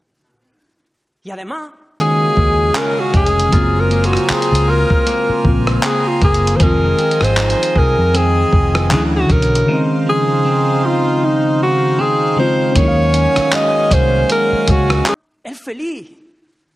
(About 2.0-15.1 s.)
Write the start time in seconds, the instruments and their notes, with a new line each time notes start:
Already playing: fm electric piano C#3 G#3 A#3 F4 F#4, fingered electric bass D#3, clean electric guitar D#3 C#4 F#4, harmonium C#4 G#4 F5 G#5
2.00 clean electric guitar G#3, alto saxophone G#4
2.37 fingered electric bass D#2, kick
2.75 clean electric guitar C#4, alto saxophone A#4, clap, closed hi-hat
3.00 alto saxophone F#4
3.14 fingered electric bass F1, clean electric guitar G#3, alto saxophone G#4, kick, closed hi-hat
3.26 closed hi-hat
3.40 closed hi-hat
3.48 fm electric piano C#3 G#3, harmonium F4, kick
3.52 fingered electric bass F#1, clean electric guitar F#3 F4, fm electric piano A#3 C4, harmonium C5 A#5, closed hi-hat
3.58 fm electric piano F4
3.80 alto saxophone A#4
3.91 clean electric guitar A#3, closed hi-hat
4.04 alto saxophone F#4, closed hi-hat
4.13 cross-stick, closed hi-hat
4.29 clean electric guitar C4, alto saxophone G#4, muted fingered electric bass stroke, clap, closed hi-hat
4.42 closed hi-hat
4.52 fingered electric bass C#2, closed hi-hat
4.68 clean electric guitar F4, alto saxophone A#4
4.90 kick
5.06 clean electric guitar A#3, closed hi-hat
5.29 muted fingered electric bass stroke
5.43 fingered electric bass A#1, fm electric piano C#3 G#3 A#3 C4, kick
5.48 fm electric piano F4
5.67 cross-stick
5.83 clean electric guitar C4, alto saxophone G#4, clap, closed hi-hat
6.08 alto saxophone F4
6.22 fingered electric bass F#1, clean electric guitar A#3, alto saxophone G#4, kick, closed hi-hat
6.34 closed hi-hat
6.47 closed hi-hat
6.56 fingered electric bass F1, fm electric piano D#3 F3, clean electric guitar F3, harmonium F4, alto saxophone C5, kick, closed hi-hat
6.60 fm electric piano G#3 C4, clean electric guitar G#4, alto saxophone A#4, harmonium D#5
6.66 fm electric piano F4
6.99 clean electric guitar C4, closed hi-hat
7.11 closed hi-hat
7.21 fingered electric bass G#1, alto saxophone C5, cross-stick, closed hi-hat
7.37 clean electric guitar D#4, clap, closed hi-hat
7.50 closed hi-hat
7.63 closed hi-hat
7.76 fingered electric bass C2, clean electric guitar G#4, alto saxophone A#4, kick
7.98 fingered electric bass F2
8.14 clean electric guitar C4, alto saxophone G#4, closed hi-hat
8.53 fingered electric bass F1, kick
8.75 cross-stick
8.90 fingered electric bass D2, fm electric piano D3 E3 F#3 C#4, clean electric guitar D3, harmonium E4 C#5, clap, closed hi-hat
8.94 fm electric piano E4, alto saxophone G#4
9.16 alto saxophone F#4
9.29 fingered electric bass B1, clean electric guitar F#3, alto saxophone A#4, kick, closed hi-hat
9.42 closed hi-hat
9.55 closed hi-hat
9.64 fm electric piano C#3 D#3, harmonium D#4 C5 F5
9.68 clean electric guitar C#3 D#4, fm electric piano G#3 C4
9.74 fm electric piano D#4
10.06 clean electric guitar F3, alto saxophone G#4
10.45 clean electric guitar C4
10.83 clean electric guitar D#4, alto saxophone F4
11.24 alto saxophone D#4
11.63 alto saxophone F#4
11.99 clean electric guitar C4, alto saxophone G#4
12.36 fm electric piano C#3 F3 G#3 C4, clean electric guitar F3, alto saxophone C5
12.41 fm electric piano F4
12.72 fingered electric bass D#2, clean electric guitar D#3, fm electric piano F#3 C#4, harmonium G#5, kick, closed hi-hat
12.77 fm electric piano G#3 A#3, alto saxophone C#5
12.81 fm electric piano E4
12.88 fm electric piano F5
13.14 clean electric guitar C#4, closed hi-hat
13.36 muted fingered electric bass stroke, cross-stick, closed hi-hat
13.52 clean electric guitar G#3, alto saxophone D#5, clap, closed hi-hat
13.91 fingered electric bass C2, clean electric guitar C#4, alto saxophone C5, kick, closed hi-hat
14.29 clean electric guitar G#3, alto saxophone A#4, closed hi-hat
14.52 muted fingered electric bass stroke
14.68 fingered electric bass C#2, clean electric guitar C#4, alto saxophone F#4, kick, closed hi-hat
14.90 cross-stick
15.06 alto saxophone G#4, clap, closed hi-hat